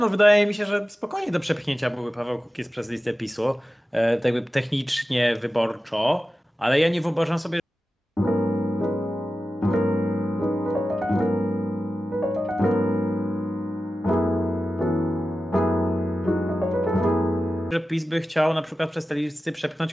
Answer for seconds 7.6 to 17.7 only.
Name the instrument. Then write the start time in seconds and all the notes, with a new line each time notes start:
grand piano
8.17 G#2 F#3
8.22 B3 C#4
8.27 A#4
8.80 G#3 C#4 D#4 B4
9.62 G#2 F#3
9.68 B3 C#4
9.74 A#4
10.39 G#3 C#4 D#4 B4
10.66 B4
10.75 C#5
10.90 D#5
11.02 F#5
11.09 G#2 F#3
11.15 B3 C#4
11.20 A#4
12.12 B4
12.22 C#5
12.36 D#5
12.49 F#5
12.59 G#2 F#3 B3
12.63 C#4 A#4
14.04 F#2 F#3 A3 B3
14.08 E4 G#4
14.78 E3 B3 C#4 F#4 A4
15.52 F#2 F#3 A3 B3 E4 G#4
16.24 F#3 G#3 D#4 F#4
16.49 D#5
16.62 C#5
16.73 B4
16.86 A4
16.93 F#2 F#3
16.97 A3 B3
17.02 E4 G#4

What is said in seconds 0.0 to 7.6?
no wydaje mi się, że spokojnie do przepchnięcia byłby Paweł Kukiz przez listę PiSu, e, tak jakby technicznie, wyborczo, ale ja nie wyobrażam sobie,